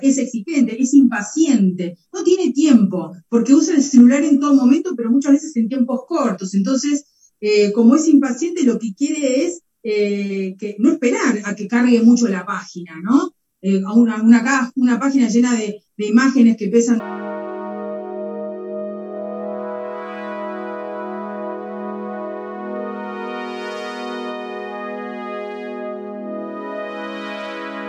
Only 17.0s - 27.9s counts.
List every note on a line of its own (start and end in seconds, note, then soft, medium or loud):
17.00 18.82 G#3 medium
17.00 18.82 E4 medium
17.00 18.82 F#4 medium
17.00 18.82 A#4 medium
17.00 22.46 D#5 medium
18.86 26.09 G#3 medium
18.86 22.46 E4 medium
18.86 26.09 F#4 medium
18.86 22.46 B4 medium
22.50 26.10 B3 medium
22.50 24.30 A#4 medium
22.50 26.10 D#5 medium
24.32 26.11 G#4 medium
26.13 27.89 G#3 medium
26.13 27.89 C#4 medium
26.13 27.89 E4 medium
26.13 27.89 B4 medium
26.13 27.89 D#5 loud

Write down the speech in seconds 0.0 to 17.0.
Es exigente, es impaciente, no tiene tiempo, porque usa el celular en todo momento, pero muchas veces en tiempos cortos. Entonces, eh, como es impaciente, lo que quiere es eh, que no esperar a que cargue mucho la página, ¿no? A una, una, una, página llena de, de, imágenes que pesan